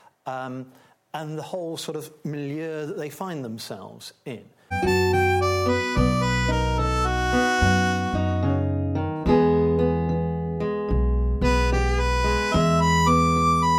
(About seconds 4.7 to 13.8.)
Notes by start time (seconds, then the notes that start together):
Already playing: F#2 B3 G5
4.82 F#2 F#4
4.87 A5
5.13 D#3 G5
5.41 D5
5.66 B3 B4
5.96 B1 B2 B3 D5
6.23 B4
6.48 D#4 A#4
6.79 D#3 A4
7.07 F#4
7.33 B3
7.61 F#2
8.13 F#2 D#4
8.43 C#3
8.95 D#3
9.26 E2 E3 G#3 B3 G#4
9.79 B3
10.09 E3
10.60 G#3
10.88 B1 B2
11.41 B1 B3 B4
11.72 E3 G4
12.00 B4
12.24 G#3
12.54 E2 G#3 E5
12.81 B5
13.07 B3 D6
13.36 E3
13.64 B5